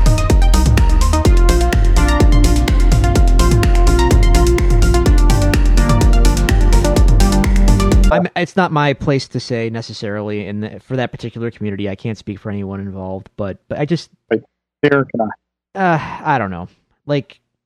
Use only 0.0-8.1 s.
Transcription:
0.06 analog synth bass D#1, synth arpeggio sound D#4, mid tom, open hi-hat, ride
0.18 synth arpeggio sound D#5, snare, closed hi-hat
0.30 synth arpeggio sound D#4, kick, closed hi-hat, ride
0.42 synth arpeggio sound G5, closed hi-hat
0.54 analog synth bass C2, synth arpeggio sound D#4, open hi-hat, ride
0.66 closed hi-hat, mid tom
0.77 synth arpeggio sound A#4, finger snap, kick, snare, closed hi-hat, ride
0.89 synth arpeggio sound D#4, closed hi-hat
1.01 analog synth bass D#2, synth arpeggio sound C5, open hi-hat, ride
1.13 synth arpeggio sound D#4, closed hi-hat
1.25 analog synth pad A#2 C3 F3 C4 F4, synth arpeggio sound F4, analog polysynth F4, kick, closed hi-hat, ride
1.37 closed hi-hat, ride
1.49 analog synth bass A#1, synth arpeggio sound C5, open hi-hat, ride
1.61 synth arpeggio sound F4, closed hi-hat, ride
1.73 synth arpeggio sound F5, finger snap, kick, snare, closed hi-hat, mid tom, ride
1.85 closed hi-hat, ride
1.96 analog synth bass A#1, analog polysynth D4, synth arpeggio sound F4, open hi-hat, ride
2.08 synth arpeggio sound A#5, closed hi-hat
2.20 synth arpeggio sound F4, kick, closed hi-hat, ride
2.32 synth arpeggio sound C6, closed hi-hat, mid tom
2.44 analog synth bass A#1, synth arpeggio sound F4, open hi-hat, ride
2.56 snare, closed hi-hat
2.68 synth arpeggio sound C5, finger snap, kick, snare, closed hi-hat, ride
2.80 synth arpeggio sound F4, closed hi-hat
2.92 analog synth bass A#1, synth arpeggio sound F5, snare, mid tom, open hi-hat, ride
3.04 synth arpeggio sound F4, closed hi-hat
3.15 synth arpeggio sound F4, kick, closed hi-hat, ride
3.27 snare, closed hi-hat
3.39 analog synth bass A#1, analog polysynth F4, synth arpeggio sound C5, open hi-hat, ride
3.51 synth arpeggio sound F4, closed hi-hat, mid tom
3.63 synth arpeggio sound F5, finger snap, kick, snare, closed hi-hat, ride
3.75 finger snap, closed hi-hat
3.87 analog synth bass A#1, synth arpeggio sound F4, open hi-hat, ride
3.99 synth arpeggio sound A#5, snare, closed hi-hat
4.11 synth arpeggio sound F4, kick, closed hi-hat, mid tom, ride
4.23 synth arpeggio sound C6, closed hi-hat
4.34 analog synth bass A#1, synth arpeggio sound F4, open hi-hat, ride
4.47 closed hi-hat
4.58 synth arpeggio sound C5, finger snap, kick, snare, closed hi-hat, ride
4.70 synth arpeggio sound F4, closed hi-hat, mid tom
4.82 analog synth bass A#1, synth arpeggio sound F5, open hi-hat, ride
4.94 synth arpeggio sound F4, closed hi-hat
5.06 analog synth pad D3 G3 A#3 F4, synth arpeggio sound D4, analog polysynth D4, kick, closed hi-hat, ride
5.18 closed hi-hat, ride
5.30 analog synth bass G1, synth arpeggio sound G4, mid tom, open hi-hat, ride
5.42 synth arpeggio sound D4, closed hi-hat, ride
5.53 synth arpeggio sound A#4, finger snap, kick, snare, closed hi-hat, ride
5.66 closed hi-hat, ride
5.77 analog synth bass G1, analog polysynth A#3, synth arpeggio sound D4, open hi-hat, ride
5.89 synth arpeggio sound D5, closed hi-hat, mid tom
6.01 synth arpeggio sound D4, kick, closed hi-hat, ride
6.13 synth arpeggio sound F5, closed hi-hat
6.25 analog synth bass G1, synth arpeggio sound D4, open hi-hat, ride
6.37 snare, closed hi-hat
6.49 synth arpeggio sound G4, finger snap, kick, snare, closed hi-hat, mid tom, ride
6.61 synth arpeggio sound D4, closed hi-hat
6.72 analog synth bass G1, synth arpeggio sound A#4, snare, open hi-hat, ride
6.84 synth arpeggio sound D4, closed hi-hat, ride
6.96 synth arpeggio sound D4, kick, closed hi-hat, ride
7.08 closed hi-hat, mid tom
7.20 analog synth bass G1, analog polysynth G3, synth arpeggio sound G4, open hi-hat, ride
7.32 synth arpeggio sound D4, closed hi-hat
7.44 synth arpeggio sound A#4, finger snap, kick, snare, closed hi-hat, ride
7.56 finger snap, closed hi-hat
7.68 analog synth bass G1, synth arpeggio sound D4, mid tom, open hi-hat, ride
7.80 synth arpeggio sound D5, snare, closed hi-hat
7.92 synth arpeggio sound D4, kick, closed hi-hat, ride
8.04 synth arpeggio sound F5, closed hi-hat

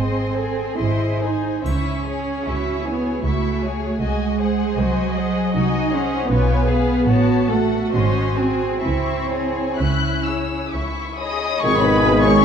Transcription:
Already playing: double bass section G#1, cello section C4, viola section G#4, violin section C5 D#5 C6
0.35 violin section G#4 C5 G#5, viola section A4
0.78 double bass section G#1, cello section E4, viola section G#4, violin section C5 D#5 C6
1.21 cello section D#4, violin section G#4 C5 G#5, viola section C5
1.64 double bass section C#2, cello section C#4, violin section E4 E5 C#6, triangle
2.06 violin section G#4 C#5 G#5
2.46 double bass section C#2, violin section E4 E5 C#6, viola section F#4
2.84 cello section B3, viola section E4, violin section G#4 C#5 G#5
3.22 double bass section C#2, cello section A3, violin section E4 E5 C#6, viola section F#4
3.62 violin section G#4 C#5 G#5
4.00 double bass section C2, cello section G#3, violin section F#4 D#5 G#5, viola section G#4
4.41 violin section G#4 C5 F#5
4.78 double bass section C2, cello section F#3, violin section F#4 D#5 G#5, viola section C5
5.15 violin section G#4 C5 F#5, viola section D#5
5.54 double bass section C2, cello section D#4, violin section F#4 D#5 G#5
5.92 cello section C#4, violin section G#4 C5 F#5
6.30 double bass section B1, cello section B3, violin section F4 C#5 G#5, viola section B4
6.68 viola section G#4, violin section G#4 B4 F5
7.07 double bass section A1, violin section F#4 C#5 A5, viola section F#4
7.49 cello section A3, viola section F#4, violin section A4 F#5
7.92 double bass section G#1, cello section C#4, violin section C5 D#5 C6
8.36 cello section C4, violin section G#4 C5 G#5
8.82 double bass section C#2, cello section C4, violin section E4 E5 C#6, viola section E4
9.30 violin section G#4 C#5 G#5
9.76 double bass section C#2, cello section C#4, violin section E4 E5 F#6
10.24 violin section G#4 E6
10.28 violin section C#5
10.72 double bass section C#2, violin section E4 E5 C#6
11.17 violin section C#5 D#5 B5 D#6
11.21 violin section G#4
11.59 tuba G#1, double bass section G#1, cello section G#2, viola section G#3 B3, trumpet section G#4, violin section C#5 C#6, oboe D#5, flute G#6
11.63 bassoon D#3, french horn section D#3 D#4, tam-tam
11.80 violin section B5
11.85 violin section B4
12.22 violin section C#5 C#6
12.41 violin section B5

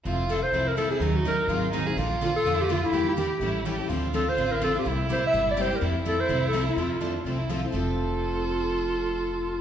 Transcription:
0.05 upright bass F1, steel-string acoustic guitar F3 A3 C4 E4 A4, violin F4
0.29 steel-string acoustic guitar F3 A3 C4 E4 A4, clarinet A4
0.43 clarinet C5
0.52 upright bass C2, steel-string acoustic guitar F3 A3 C4 E4 A4, violin E4
0.68 clarinet A#4
0.77 steel-string acoustic guitar F3 A3 C4 E4 A4, clarinet A4
0.89 steel-string acoustic guitar C4 E4 A4, clarinet G#4
1.00 upright bass D#2, steel-string acoustic guitar D#3 F#3 C#4 D#4 A#4, violin D#4
1.16 clarinet F#4
1.25 steel-string acoustic guitar D#3 F#3 C#4 D#4 A#4, clarinet A#4
1.48 upright bass G#1, steel-string acoustic guitar D#3 F#3 C4 D#4 G#4, violin F4
1.72 steel-string acoustic guitar D#3 F#3 C4 D#4 G#4, violin D#4
1.86 steel-string acoustic guitar C4 D#4 G#4, violin G#4
1.96 upright bass A#1, steel-string acoustic guitar D3 F3 A#3 D4 A4, violin F4
2.21 steel-string acoustic guitar D3 F3 A#3 D4 A4, clarinet F4
2.36 clarinet A4
2.44 upright bass F2, steel-string acoustic guitar D3 F3 A#3 D4 A4
2.61 clarinet G4
2.69 steel-string acoustic guitar D3 F3 A#3 D4 A4, clarinet F4
2.83 steel-string acoustic guitar A#3 D4 A4, clarinet E4
2.92 upright bass E2, steel-string acoustic guitar E3 G3 A#3 D4 E4 G4 A#4, violin G4
3.09 clarinet E4
3.17 steel-string acoustic guitar E3 G3 A#3 D4 E4 G4 A#4, clarinet G4
3.40 upright bass A1, steel-string acoustic guitar E3 G3 C#4 E4 A4, violin E4
3.65 steel-string acoustic guitar E3 G3 C#4 E4 A4, violin G4
3.78 steel-string acoustic guitar C#4 E4 A4
3.89 upright bass D2, steel-string acoustic guitar D3 F3 C4 D4 A4, violin F4
4.13 steel-string acoustic guitar D3 F3 C4 D4 A4, clarinet A4
4.29 clarinet C5
4.37 upright bass A1, steel-string acoustic guitar D3 F3 C4 D4 A4
4.52 clarinet A#4
4.61 steel-string acoustic guitar D3 F3 C4 D4 A4, clarinet A4
4.74 steel-string acoustic guitar C4 D4 A4
4.79 clarinet G4
4.85 upright bass C2, steel-string acoustic guitar C3 G3 A#3 E4 G4, violin E4
5.10 steel-string acoustic guitar C3 G3 A#3 E4 G4, clarinet C5
5.27 clarinet E5
5.33 upright bass G1, steel-string acoustic guitar C3 G3 A#3 E4 G4
5.51 clarinet D5
5.57 steel-string acoustic guitar C3 G3 A#3 E4 G4, violin G4
5.61 clarinet C5
5.70 steel-string acoustic guitar A#3 E4 G4
5.76 clarinet A#4
5.81 upright bass F2, steel-string acoustic guitar F3 A3 C4 E4 A4, violin E4
6.06 steel-string acoustic guitar F3 A3 C4 E4 A4, clarinet A4
6.21 clarinet C5
6.29 upright bass C2, steel-string acoustic guitar F3 A3 C4 E4 A4
6.48 clarinet A4
6.53 steel-string acoustic guitar F3 A3 C4 E4 A4
6.66 steel-string acoustic guitar C4 E4 A4, clarinet F4
6.77 upright bass F2, steel-string acoustic guitar F3 A3 C4 E4 A4
7.00 steel-string acoustic guitar F3 A3 C4 E4 A4, violin D4
7.25 upright bass C2, steel-string acoustic guitar F3 A3 C4 E4 A4, violin C4
7.39 violin E4
7.49 steel-string acoustic guitar F3 A3 C4 E4 A4, violin F4
7.63 steel-string acoustic guitar C4 E4 A4
7.72 upright bass F1, steel-string acoustic guitar F3 A3 C4 A4, clarinet F4, violin A4

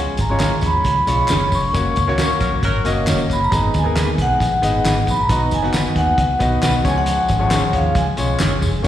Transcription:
Already playing: tonewheel organ F3 G#3 C#4 F4, grand piano G#3 C#4 F4 C#5, vibraphone G#5
0.17 fingered electric bass G#1, vibraphone A#5, kick, closed hi-hat, tambourine
0.29 grand piano G#3 C#4 F4 C#5
0.40 clean electric guitar C#4 F4 G#4 C#5, snare, clap, closed hi-hat, tambourine
0.52 snare
0.61 fingered electric bass D#2, kick, closed hi-hat, tambourine
0.66 vibraphone B5
0.84 fingered electric bass C#2, kick, closed hi-hat, tambourine
1.07 fingered electric bass B1, grand piano G#3 C#4 F4 C#5, closed hi-hat, tambourine
1.28 fingered electric bass F#1, clean electric guitar C#4 F4 G#4 C#5, snare, clap, closed hi-hat, tambourine
1.52 fingered electric bass F1, vibraphone C#6, kick, open hi-hat, tambourine
1.73 fingered electric bass F#1, tonewheel organ F#3 A#3 F#4, grand piano A#3 C#4 F#4 C#5, kick, closed hi-hat, tambourine
1.96 fingered electric bass C#2, kick, closed hi-hat, tambourine
2.07 grand piano A#3 C#4 F#4 C#5, snare
2.18 clean electric guitar C#4 F#4 A#4 C#5, snare, clap, closed hi-hat, tambourine
2.30 snare
2.40 fingered electric bass A#1, saxophone section F#3 C#4 A#4, kick, closed hi-hat, tambourine
2.63 fingered electric bass G#1, saxophone section F#3 C#4 A#4, kick, closed hi-hat
2.84 fingered electric bass F#1, grand piano A#3 C#4 F#4 D#5, closed hi-hat, tambourine
3.07 fingered electric bass F1, clean electric guitar C#4 F#4 A#4 C#5, snare, clap, closed hi-hat, tambourine
3.30 fingered electric bass F#1, vibraphone B5, kick, closed hi-hat, tambourine
3.44 vibraphone A#5
3.51 fingered electric bass G#1, tonewheel organ G#3 B3 D#4 G#4, grand piano B3 D#4 G#4 D#5, kick, closed hi-hat, tambourine
3.74 fingered electric bass D#2, kick, closed hi-hat, tambourine
3.78 vibraphone G#5
3.84 grand piano B3 D#4 G#4 A#4
3.96 clean electric guitar B3 D#4 G#4 B4, snare, clap, closed hi-hat, tambourine
4.18 fingered electric bass B1, vibraphone F#5, kick, closed hi-hat, tambourine
4.40 fingered electric bass A#1, kick, closed hi-hat, tambourine
4.62 fingered electric bass G#1, grand piano B3 D#4 G#4 D#5, snare, closed hi-hat, tambourine
4.85 fingered electric bass G#1, clean electric guitar B3 D#4 G#4 B4, snare, clap, closed hi-hat, tambourine
5.07 fingered electric bass A#1, vibraphone B5, kick, closed hi-hat, tambourine
5.21 vibraphone A#5
5.29 fingered electric bass B1, tonewheel organ F#3 D#4 F#4, grand piano B3 D#4 F#4 D#5, kick, closed hi-hat, tambourine
5.51 fingered electric bass F#1, vibraphone G#5, kick, closed hi-hat, tambourine
5.62 grand piano B3 D#4 F#4 F#5, snare
5.74 clean electric guitar B3 D#4 F#4 B4, snare, clap, closed hi-hat, tambourine
5.85 snare
5.96 fingered electric bass D#2, vibraphone F#5, kick, closed hi-hat
6.18 fingered electric bass C#2, kick, closed hi-hat
6.39 fingered electric bass B1, grand piano B3 D#4 F#4 D#5, kick, snare, closed hi-hat, tambourine
6.63 fingered electric bass B1, clean electric guitar B3 D#4 F#4 B4, snare, clap, closed hi-hat, tambourine
6.83 fingered electric bass C#2, tonewheel organ F3 G#3 C#4 G#4, grand piano F3 G#3 C#4 C#5, vibraphone G#5, kick, closed hi-hat, tambourine
6.98 vibraphone F#5
7.06 closed hi-hat, tambourine
7.28 fingered electric bass G#1, kick, closed hi-hat, tambourine
7.39 grand piano F3 G#3 C#4 C#5
7.51 clean electric guitar C#4 F4 G#4 C#5, snare, clap, closed hi-hat, tambourine
7.63 snare
7.73 fingered electric bass D#2, vibraphone F5, kick, closed hi-hat
7.95 fingered electric bass C#2, vibraphone G#5, kick, closed hi-hat, tambourine
8.17 fingered electric bass B1, grand piano G#3 C#4 F4 C#5, closed hi-hat, tambourine
8.40 fingered electric bass F#1, clean electric guitar C#4 F4 G#4 C#5, snare, clap, closed hi-hat, tambourine
8.62 fingered electric bass F1, kick, open hi-hat, tambourine
8.82 grand piano A#3 C#4 F#4

